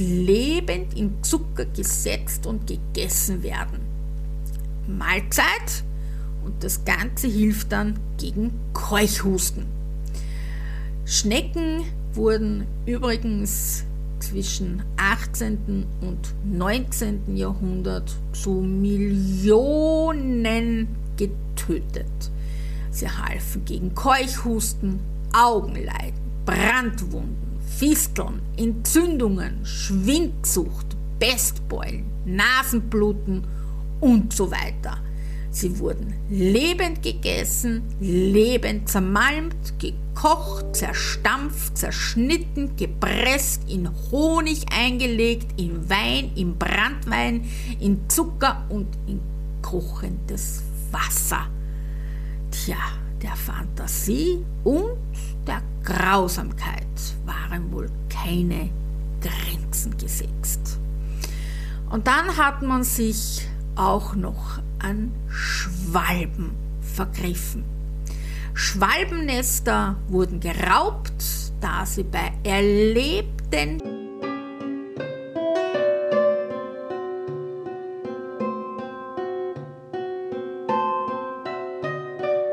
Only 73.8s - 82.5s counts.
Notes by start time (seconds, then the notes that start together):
Already playing: C#4 G4
73.84 A3 C#5
74.22 C#4 G4
74.60 C#4
74.96 D3 C5
75.35 E4
75.55 F#4
75.74 C4 D5
76.11 A3 C5 D5
76.50 C4
76.90 F#4
77.28 D3
77.66 F#4
78.05 C4
78.40 A3 C5
78.78 C4
79.17 F#4
79.56 D3
79.93 F#4
80.32 C4
80.69 A3 C5 A5
81.08 C4
81.45 F#4 E5
81.82 D3 D#5
82.19 F#4
82.23 D5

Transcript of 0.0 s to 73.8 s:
lebend in Zucker gesetzt und gegessen werden. Mahlzeit und das Ganze hilft dann gegen Keuchhusten. Schnecken wurden übrigens zwischen 18. und 19. Jahrhundert zu Millionen getötet. Sie halfen gegen Keuchhusten, Augenleiden, Brandwunden, Fisteln, Entzündungen, Schwindsucht, Pestbeulen, Nasenbluten und so weiter. Sie wurden lebend gegessen, lebend zermalmt, gekocht, zerstampft, zerschnitten, gepresst, in Honig eingelegt, in Wein, in Brandwein, in Zucker und in kochendes Wasser. Tja, der Fantasie und der Grausamkeit waren wohl keine Grenzen gesetzt. Und dann hat man sich auch noch an Schwalben vergriffen. Schwalbennester wurden geraubt, da sie bei erlebten